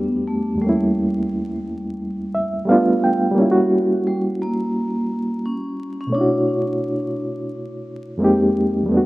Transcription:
0.00 0.54 E2 soft
0.00 0.57 G3 soft
0.00 0.60 A3 medium
0.00 0.29 B3 loud
0.00 0.62 B3 soft
0.00 0.63 D4 medium
0.00 0.63 G4 medium
0.27 0.62 A3 medium
0.55 2.61 E2 medium
0.55 2.62 G3 medium
0.61 2.99 G3 medium
0.61 2.64 A3 medium
0.61 2.65 A#3 medium
0.66 2.67 C#4 medium
0.66 2.68 E4 medium
2.35 2.66 E5 medium
2.65 3.30 G3 medium
2.65 3.36 A3 medium
2.65 3.37 B3 medium
2.65 3.00 F5 medium
2.71 3.38 D4 medium
2.71 3.39 F4 medium
3.04 3.35 G5 medium
3.31 6.06 G3 medium
3.31 6.08 A#3 medium
3.38 6.09 C#4 medium
3.38 6.11 E4 medium
3.45 3.49 F4 medium
3.51 6.16 F#4 medium
4.07 4.22 G3 medium
4.42 5.48 A#3 medium
5.46 5.96 C#4 medium
6.01 6.14 C#4 loud
6.07 8.13 B2 medium
6.07 8.14 A3 medium
6.13 7.47 D4 loud
6.13 8.17 D4 medium
6.13 8.15 C#5 medium
6.18 8.18 E4 medium
6.18 8.20 F#4 medium
8.18 8.87 F2 medium
8.18 8.88 G#3 medium
8.18 8.89 A#3 medium
8.22 8.89 C4 medium
8.22 8.90 D#4 medium
8.22 8.91 G4 medium
8.83 9.05 E2 medium
8.83 9.05 G3 medium
8.89 9.05 A3 medium
8.89 9.05 B3 medium
8.94 9.05 D4 medium
8.94 9.05 F#4 medium

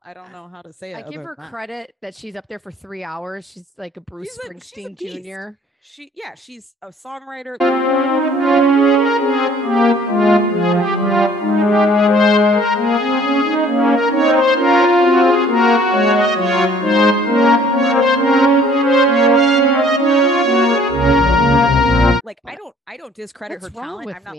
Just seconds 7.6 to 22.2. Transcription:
7.60 8.18 C4 medium
7.86 8.05 C#4 medium
8.08 8.27 D#4 medium
8.30 9.07 C#4 medium
8.30 8.58 F4 medium
8.75 8.94 G#4 medium
8.97 9.16 A#4 medium
9.19 9.47 C4 medium
9.19 9.47 G#4 medium
9.63 9.91 A#3 medium
9.63 9.91 G4 medium
10.08 10.36 G#3 medium
10.08 10.36 F4 medium
10.52 10.80 F3 medium
10.52 10.72 G#4 medium
10.74 10.94 G4 medium
10.97 11.25 G3 medium
10.97 11.25 F4 medium
11.41 12.57 G#3 medium
11.41 11.61 D#4 medium
11.64 11.84 G4 medium
11.87 12.06 G#4 medium
12.08 12.36 C5 medium
12.53 12.73 A#4 medium
12.76 12.96 A#3 medium
12.76 13.54 G#4 medium
12.99 13.19 C4 medium
13.21 13.41 C#4 medium
13.44 13.64 D#4 medium
13.66 13.94 A#3 medium
13.66 13.95 C#4 medium
13.88 14.08 A#4 medium
14.11 14.39 C4 medium
14.11 14.39 D#4 medium
14.11 14.31 C#5 medium
14.34 14.54 C5 medium
14.56 14.84 C#4 medium
14.56 15.34 F4 medium
14.56 14.84 A#4 medium
15.02 15.30 C4 medium
15.02 15.21 F#4 medium
15.24 15.44 G#4 medium
15.48 15.75 A#3 medium
15.48 16.25 F#4 medium
15.48 15.75 A#4 medium
15.92 16.20 G#3 medium
15.92 16.11 C#5 medium
16.14 16.34 D#5 medium
16.36 16.64 F#3 medium
16.36 16.64 F4 medium
16.36 16.64 C#5 medium
16.82 17.10 G#3 medium
16.82 17.10 D#4 medium
16.82 17.10 C5 medium
17.26 17.55 A#3 medium
17.26 17.55 C#4 medium
17.26 17.55 A#4 medium
17.72 18.00 A#3 medium
17.72 18.00 C4 medium
17.72 17.91 C#5 medium
17.95 18.14 C5 medium
18.17 18.44 C4 medium
18.17 18.60 C#4 medium
18.17 18.45 A#4 medium
18.62 19.80 C#4 medium
18.62 18.81 G#4 medium
18.84 19.03 C5 medium
19.06 19.35 A#3 medium
19.06 19.26 C#5 medium
19.30 19.58 F5 medium
19.53 19.82 C4 medium
19.76 19.96 D#5 medium
19.98 20.27 C#4 medium
19.98 20.19 D#4 medium
19.98 20.77 C#5 medium
20.21 20.41 F4 medium
20.44 20.73 A#3 medium
20.44 20.64 F#4 medium
20.68 20.87 G#4 medium
20.91 21.10 C#2 medium
20.91 21.11 C#3 medium
20.91 21.19 C#4 medium
20.91 22.21 A#4 medium
21.14 21.33 A#1 medium
21.14 21.33 A#2 medium
21.36 21.56 C#2 medium
21.36 21.56 C#3 medium
21.36 21.65 A#3 medium
21.58 21.78 C2 medium
21.58 21.78 C3 medium
21.82 22.10 A#1 medium
21.82 22.10 A#2 medium
21.82 22.10 C4 medium

